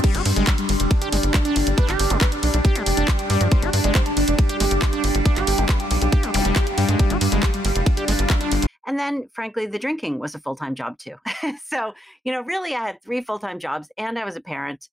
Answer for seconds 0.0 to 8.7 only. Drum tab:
CC |x---------------|----------------|----------------|----------------|
RD |x-x-x-x-x-x-x-x-|x-x-x-x-x-x-x-x-|x-x-x-x-x-x-x-x-|x-x-x-x-x-x-x-x-|
HH |xxoxxxoxxxoxxxox|xxoxxxoxxxoxxxox|xxoxxxoxxxoxxxox|xxoxxxoxxxoxxxox|
CP |----x-------x---|-x--x-------x---|----x-------x---|-x--x-------x---|
BD |o---o---o---o---|o---o---o---o---|o---o---o---o---|o---o---o---o---|

CC |----------------|
RD |x-x-x-x-x-x-x-x-|
HH |xxoxxxoxxxoxxxox|
CP |----x-------x---|
BD |o---o---o---o---|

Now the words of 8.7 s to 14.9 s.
And then, frankly, the drinking was a full time job too. so, you know, really, I had three full time jobs and I was a parent.